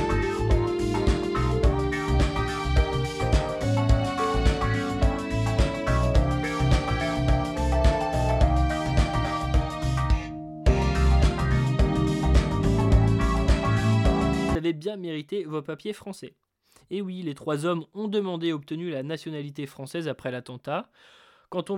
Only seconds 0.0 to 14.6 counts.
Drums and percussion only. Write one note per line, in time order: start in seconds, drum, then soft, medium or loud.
0.10 closed hi-hat soft
0.22 open hi-hat medium
0.38 closed hi-hat soft
0.50 kick loud
0.50 closed hi-hat medium
0.50 cowbell medium
0.67 closed hi-hat soft
0.79 open hi-hat medium
0.95 closed hi-hat soft
1.07 kick loud
1.07 snare loud
1.07 clap medium
1.07 closed hi-hat soft
1.07 cowbell medium
1.23 closed hi-hat soft
1.35 open hi-hat medium
1.51 closed hi-hat soft
1.63 kick loud
1.63 closed hi-hat medium
1.63 cowbell medium
1.79 closed hi-hat soft
1.92 open hi-hat medium
2.08 closed hi-hat soft
2.19 kick loud
2.19 snare loud
2.19 clap medium
2.19 closed hi-hat medium
2.19 cowbell medium
2.36 closed hi-hat soft
2.48 open hi-hat medium
2.64 closed hi-hat soft
2.76 kick loud
2.76 closed hi-hat medium
2.76 cowbell medium
2.93 closed hi-hat soft
3.05 open hi-hat medium
3.20 closed hi-hat soft
3.32 kick loud
3.32 snare loud
3.32 clap medium
3.32 closed hi-hat medium
3.32 cowbell medium
3.49 closed hi-hat soft
3.61 open hi-hat medium
3.77 closed hi-hat soft
3.89 kick loud
3.89 closed hi-hat medium
3.89 cowbell medium
4.05 snare soft
4.05 closed hi-hat soft
4.18 open hi-hat medium
4.34 closed hi-hat soft
4.46 kick loud
4.46 snare loud
4.46 clap medium
4.46 closed hi-hat medium
4.46 cowbell medium
4.61 closed hi-hat soft
4.74 open hi-hat medium
4.90 closed hi-hat soft
5.02 kick loud
5.02 closed hi-hat medium
5.02 cowbell medium
5.19 closed hi-hat soft
5.31 open hi-hat medium
5.46 closed hi-hat medium
5.58 kick loud
5.58 snare loud
5.58 clap medium
5.58 closed hi-hat soft
5.58 cowbell medium
5.75 closed hi-hat soft
5.87 open hi-hat medium
6.03 closed hi-hat soft
6.14 kick loud
6.14 closed hi-hat medium
6.14 cowbell medium
6.31 closed hi-hat soft
6.44 open hi-hat medium
6.60 closed hi-hat soft
6.71 kick loud
6.71 snare loud
6.71 clap loud
6.71 closed hi-hat medium
6.71 cowbell loud
6.88 closed hi-hat soft
7.00 open hi-hat medium
7.15 closed hi-hat soft
7.28 kick loud
7.28 closed hi-hat medium
7.28 cowbell medium
7.45 closed hi-hat soft
7.57 open hi-hat medium
7.72 closed hi-hat soft
7.84 kick loud
7.84 snare loud
7.84 clap medium
7.84 closed hi-hat soft
7.84 cowbell medium
8.01 closed hi-hat soft
8.13 open hi-hat medium
8.29 closed hi-hat soft
8.41 kick loud
8.41 closed hi-hat medium
8.41 cowbell medium
8.56 closed hi-hat soft
8.69 open hi-hat medium
8.86 closed hi-hat soft
8.97 kick loud
8.97 snare loud
8.97 clap loud
8.97 closed hi-hat medium
8.97 cowbell medium
9.13 closed hi-hat soft
9.25 open hi-hat medium
9.25 cowbell medium
9.41 closed hi-hat soft
9.54 kick loud
9.54 closed hi-hat medium
9.54 cowbell medium
9.70 closed hi-hat medium
9.82 open hi-hat medium
9.97 closed hi-hat soft
10.10 kick loud
10.10 crash medium
10.66 kick loud
10.66 crash loud
10.66 cowbell medium
10.82 closed hi-hat soft
10.95 open hi-hat medium
11.10 closed hi-hat soft
11.22 kick loud
11.22 snare loud
11.22 clap medium
11.22 closed hi-hat medium
11.22 cowbell medium
11.39 closed hi-hat soft
11.51 open hi-hat medium
11.67 closed hi-hat soft
11.79 kick loud
11.79 closed hi-hat medium
11.79 cowbell medium
11.95 closed hi-hat soft
12.07 open hi-hat medium
12.22 closed hi-hat soft
12.34 kick loud
12.34 snare loud
12.34 clap medium
12.34 closed hi-hat medium
12.34 cowbell medium
12.51 closed hi-hat soft
12.63 open hi-hat medium
12.80 closed hi-hat soft
12.92 kick loud
12.92 closed hi-hat medium
12.92 cowbell medium
13.08 closed hi-hat medium
13.21 open hi-hat medium
13.37 closed hi-hat soft
13.48 kick loud
13.48 snare loud
13.48 clap medium
13.48 closed hi-hat medium
13.48 cowbell medium
13.65 closed hi-hat soft
13.77 open hi-hat medium
13.93 closed hi-hat soft
14.05 kick loud
14.05 closed hi-hat medium
14.05 cowbell medium
14.21 closed hi-hat medium
14.33 open hi-hat medium
14.49 closed hi-hat medium